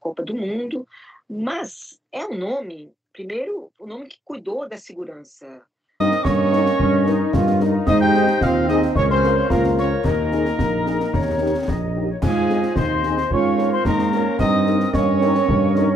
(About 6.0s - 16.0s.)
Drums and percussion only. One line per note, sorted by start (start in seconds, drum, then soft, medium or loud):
6.11 snare medium
6.25 concert bass drum medium
6.25 snare medium
6.53 snare medium
6.66 snare medium
6.80 concert bass drum medium
7.06 snare medium
7.33 concert bass drum medium
7.33 snare medium
7.47 snare medium
7.60 snare medium
7.87 concert bass drum medium
7.87 snare medium
7.87 crash soft
8.14 snare medium
8.27 snare medium
8.41 concert bass drum medium
8.41 snare medium
8.68 snare medium
8.82 snare medium
8.95 concert bass drum medium
9.23 snare medium
9.50 concert bass drum medium
9.50 snare medium
9.64 snare medium
9.77 snare medium
10.04 concert bass drum medium
10.04 snare medium
10.04 crash soft
10.32 snare medium
10.45 snare medium
10.59 concert bass drum medium
10.59 snare medium
10.86 snare medium
11.00 snare medium
11.13 concert bass drum medium
11.13 snare medium
11.68 concert bass drum medium
11.68 snare medium
12.22 concert bass drum medium
12.22 snare medium
12.22 crash medium
12.49 snare soft
12.63 snare medium
12.76 concert bass drum medium
12.76 snare medium
13.03 snare medium
13.17 snare medium
13.31 concert bass drum medium
13.58 snare medium
13.85 concert bass drum medium
13.85 snare medium
13.99 snare medium
14.12 snare medium
14.39 concert bass drum medium
14.39 snare medium
14.39 crash soft
14.66 snare soft
14.80 snare medium
14.94 concert bass drum medium
14.94 snare medium
15.21 snare medium
15.35 snare medium
15.48 concert bass drum medium
15.75 snare medium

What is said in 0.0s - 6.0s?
Copa do Mundo, mas é um nome, primeiro, o um nome que cuidou da segurança